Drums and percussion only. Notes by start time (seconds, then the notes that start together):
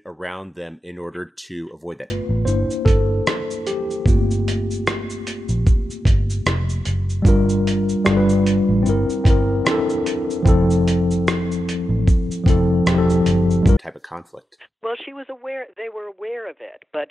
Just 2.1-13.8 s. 2.47 shaker
2.70 shaker
2.86 kick, closed hi-hat, shaker
3.27 cross-stick, shaker
3.51 shaker
3.67 closed hi-hat, shaker
3.91 shaker
4.06 kick, shaker
4.31 shaker
4.48 closed hi-hat, shaker
4.71 shaker
4.87 cross-stick, shaker
5.10 shaker
5.27 closed hi-hat, shaker
5.49 shaker
5.67 kick, shaker
5.90 shaker
6.05 kick, closed hi-hat, shaker
6.30 shaker
6.46 cross-stick, shaker
6.69 shaker
6.85 closed hi-hat, shaker
7.09 shaker
7.25 kick, shaker
7.49 shaker
7.67 closed hi-hat, shaker
7.89 shaker
8.06 cross-stick, shaker
8.29 shaker
8.46 closed hi-hat, shaker
8.86 shaker
9.10 shaker
9.25 kick, closed hi-hat, shaker
9.66 cross-stick, shaker
9.89 shaker
10.06 closed hi-hat, shaker
10.30 shaker
10.46 kick, shaker
10.70 shaker
10.88 closed hi-hat, shaker
11.11 shaker
11.27 cross-stick, shaker
11.52 shaker
11.69 closed hi-hat, shaker
12.08 kick, shaker
12.31 shaker
12.46 kick, closed hi-hat, shaker
12.86 cross-stick, shaker
13.10 shaker
13.26 closed hi-hat, shaker
13.50 shaker
13.66 kick, shaker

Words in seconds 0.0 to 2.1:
around them in order to avoid that